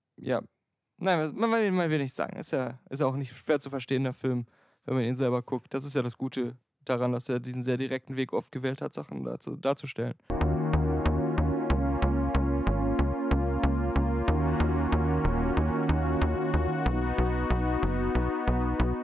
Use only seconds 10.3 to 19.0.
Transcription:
10.30 11.67 D#3 medium
10.30 11.67 A#3 medium
10.30 14.24 C#4 medium
10.30 16.82 F4 medium
10.30 11.66 F#4 medium
10.41 10.54 D#2 medium
10.73 11.00 D#2 medium
11.05 11.19 D#2 loud
11.38 11.51 D#2 medium
11.70 11.97 C#2 loud
11.70 16.82 A#3 medium
12.02 12.29 C#2 loud
12.34 12.61 C#2 loud
12.67 12.93 G#1 medium
12.99 13.12 C#2 medium
13.31 13.58 C#2 medium
13.63 13.90 C#2 loud
13.96 14.22 C#2 medium
14.27 14.55 D#2 loud
14.27 16.83 D#3 medium
14.27 16.83 C#4 medium
14.27 19.04 F#4 medium
14.60 14.87 D#2 loud
14.92 15.19 D#2 loud
15.24 15.51 D#1 loud
15.57 15.70 D#2 medium
15.89 16.16 D#2 medium
16.21 16.35 D#2 loud
16.54 16.67 D#2 medium
16.85 17.13 B1 loud
16.85 19.04 B3 medium
16.85 19.04 D#4 medium
17.18 17.45 B1 medium
17.50 17.77 B1 loud
17.83 18.09 F#1 loud
18.15 18.28 B1 medium
18.47 18.74 B1 medium
18.79 18.93 B1 loud

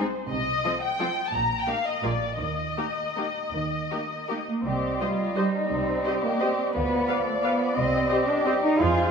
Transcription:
0.00 0.16 C5 medium
0.31 0.58 C2 medium
0.31 0.58 C3 medium
0.31 0.78 D#5 medium
0.65 0.73 F3 soft
0.65 0.73 C4 soft
0.65 0.73 F4 soft
0.65 0.73 A4 soft
0.84 1.26 G5 medium
0.99 1.08 F3 soft
0.99 1.08 C4 soft
0.99 1.07 F4 soft
0.99 1.07 A4 soft
1.27 1.34 A5 medium
1.33 1.60 A#1 medium
1.33 1.60 A#2 medium
1.33 1.58 A#5 medium
1.60 1.68 G5 medium
1.67 1.75 A#3 soft
1.67 1.75 D#4 soft
1.67 1.75 G4 soft
1.67 1.75 A#4 soft
1.67 1.85 F5 medium
1.86 2.03 D#5 medium
2.03 2.32 A#1 soft
2.03 2.32 A#2 soft
2.03 2.12 A#3 soft
2.03 2.11 F4 soft
2.03 2.11 G#4 soft
2.03 2.11 A#4 soft
2.03 2.40 D5 medium
2.39 2.70 D#2 soft
2.39 2.69 D#3 soft
2.39 4.45 D#5 soft
2.77 2.85 A#3 soft
2.77 2.85 D#4 soft
2.77 2.86 G4 soft
2.77 2.86 A#4 soft
3.17 3.25 A#3 soft
3.17 3.25 D#4 soft
3.17 3.25 G4 soft
3.17 3.25 A#4 soft
3.54 3.84 D#2 soft
3.54 3.84 D#3 soft
3.91 4.00 A#3 soft
3.91 3.99 D#4 soft
3.91 4.00 G4 soft
3.91 4.00 A#4 soft
4.28 4.38 A#3 soft
4.28 4.38 D#4 soft
4.28 4.37 G4 soft
4.28 4.36 A#4 soft
4.49 4.65 A#3 soft
4.65 4.93 C2 medium
4.65 6.70 G3 soft
4.65 5.01 C4 medium
4.65 4.98 G4 soft
4.65 6.70 D#5 soft
5.00 5.35 G3 medium
5.00 5.36 F4 soft
5.00 5.09 G4 soft
5.00 5.14 G4 soft
5.00 5.09 C5 soft
5.00 5.08 D#5 soft
5.00 5.14 D#5 soft
5.36 5.70 G3 soft
5.36 6.06 D#4 soft
5.36 5.48 G4 soft
5.36 5.44 G4 soft
5.36 5.44 C5 soft
5.36 5.49 D#5 soft
5.36 5.44 D#5 soft
5.71 5.98 C2 medium
5.71 6.22 C4 medium
6.05 6.18 G4 soft
6.05 6.75 G4 medium
6.05 6.14 G4 soft
6.05 6.14 C5 soft
6.05 6.18 D#5 soft
6.05 6.14 D#5 soft
6.23 6.41 A#3 medium
6.40 6.74 C4 medium
6.40 6.49 G4 soft
6.40 6.53 G4 soft
6.40 6.49 C5 soft
6.40 6.48 D#5 soft
6.40 6.54 D#5 soft
6.74 7.01 D2 medium
6.74 7.78 F3 soft
6.74 7.25 B3 medium
6.74 7.08 B4 medium
6.74 7.77 D5 soft
7.08 7.17 B4 soft
7.08 7.22 B4 soft
7.08 7.77 D5 medium
7.08 7.16 F5 soft
7.08 7.21 F5 soft
7.26 7.43 A3 medium
7.43 7.75 B3 medium
7.43 7.51 B4 soft
7.43 7.56 B4 soft
7.43 7.51 F5 soft
7.43 7.56 F5 soft
7.75 8.03 C2 medium
7.75 8.80 G3 medium
7.75 8.27 C4 medium
7.75 8.79 D#5 soft
7.75 8.10 D#5 medium
8.10 8.18 G4 soft
8.10 8.23 G4 soft
8.10 8.80 G4 medium
8.10 8.18 C5 soft
8.10 8.18 D#5 soft
8.10 8.23 D#5 soft
8.27 8.46 D4 medium
8.46 8.53 C4 medium
8.46 8.54 G4 soft
8.46 8.59 G4 soft
8.46 8.54 C5 soft
8.46 8.54 D#5 soft
8.46 8.59 D#5 soft
8.63 8.79 D#4 medium
8.79 9.07 F2 medium
8.79 9.11 G#3 medium
8.79 9.11 F4 medium
8.79 9.11 G#4 medium
8.79 9.11 C5 medium

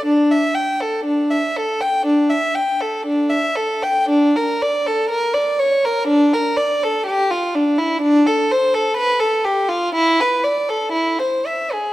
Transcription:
0.05 0.30 D4 medium
0.31 0.56 E5 medium
0.55 0.80 G5 medium
0.81 1.06 A4 medium
1.04 1.30 D4 medium
1.30 1.56 E5 medium
1.56 1.82 A4 medium
1.80 2.06 G5 medium
2.06 2.31 D4 medium
2.30 2.56 E5 medium
2.55 2.80 G5 medium
2.81 3.06 A4 medium
3.05 3.30 D4 medium
3.30 3.56 E5 medium
3.55 3.82 A4 medium
3.83 4.10 G5 medium
4.09 4.35 D4 medium
4.36 4.62 A#4 medium
4.62 4.87 D5 medium
4.86 5.11 A4 medium
5.09 5.34 A#4 medium
5.34 5.59 D5 medium
5.59 5.84 C#5 medium
5.85 6.09 A#4 medium
6.08 6.32 D4 medium
6.33 6.58 A#4 medium
6.57 6.82 D5 medium
6.83 7.08 A4 medium
7.06 7.30 G4 medium
7.31 7.55 F4 medium
7.55 7.79 D4 medium
7.78 8.02 E4 medium
8.01 8.25 D4 medium
8.26 8.50 A4 medium
8.51 8.74 C5 medium
8.74 8.97 A4 medium
8.96 9.20 B4 medium
9.20 9.44 A4 medium
9.45 9.69 G4 medium
9.69 9.93 F4 medium
9.95 10.18 E4 medium
10.20 10.43 B4 medium
10.43 10.67 D5 medium
10.69 10.92 A4 medium
10.92 11.16 E4 medium
11.19 11.44 C5 medium
11.46 11.71 E5 medium
11.72 11.92 G#4 medium

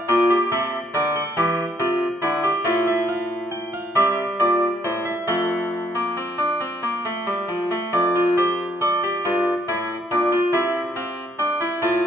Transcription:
0.08 0.35 A#2 medium
0.08 2.61 A#3 medium
0.08 0.29 F4 medium
0.08 0.35 G5 medium
0.30 0.51 G4 medium
0.52 0.78 C3 medium
0.52 0.78 A4 medium
0.52 0.78 E5 medium
0.94 1.20 D3 medium
0.94 1.15 A#4 medium
0.94 1.21 D5 medium
1.16 1.36 A4 medium
1.37 1.63 E3 medium
1.37 1.63 G4 medium
1.37 2.61 G5 medium
1.80 2.06 C3 medium
1.80 2.06 F4 medium
2.22 2.49 D3 medium
2.22 2.43 E4 medium
2.44 2.64 G4 medium
2.65 3.91 A2 medium
2.65 3.91 A3 medium
2.65 3.91 F4 medium
2.65 2.86 F5 medium
2.87 3.08 E5 medium
3.09 3.35 F5 medium
3.51 3.72 G5 medium
3.73 3.94 F5 medium
3.96 4.22 C3 medium
3.96 5.24 G3 medium
3.96 5.24 G4 medium
3.96 4.23 E5 loud
4.40 4.67 A#2 medium
4.40 4.67 D5 medium
4.84 5.12 A2 medium
4.84 5.05 C5 medium
5.05 5.27 E5 medium
5.28 7.45 F2 medium
5.28 5.92 A3 medium
5.28 7.45 A4 medium
5.28 7.45 F5 medium
5.95 6.16 A#3 medium
6.17 6.38 C4 medium
6.38 6.60 D4 medium
6.61 6.82 C4 medium
6.83 7.04 A#3 medium
7.05 7.26 A3 medium
7.27 7.48 G3 medium
7.49 7.70 F3 medium
7.71 7.92 A3 medium
7.93 9.21 F2 medium
7.93 8.20 D5 medium
8.16 8.37 F4 medium
8.38 8.65 G4 medium
8.38 8.65 C5 medium
8.81 9.02 A4 medium
8.81 10.50 D5 medium
9.03 9.24 G4 medium
9.25 9.52 G2 medium
9.25 9.52 F4 medium
9.68 9.95 A2 medium
9.68 9.95 E4 medium
10.11 10.38 A#2 medium
10.11 10.32 D4 medium
10.32 10.53 F4 medium
10.53 11.78 C3 medium
10.53 10.80 E4 medium
10.53 10.80 E5 medium
10.96 11.23 C4 medium
10.96 11.23 F5 medium
11.39 11.60 D4 medium
11.39 11.66 G5 medium
11.61 11.81 E4 medium
11.82 12.07 A2 medium
11.82 12.07 F4 medium
11.82 12.07 A5 medium

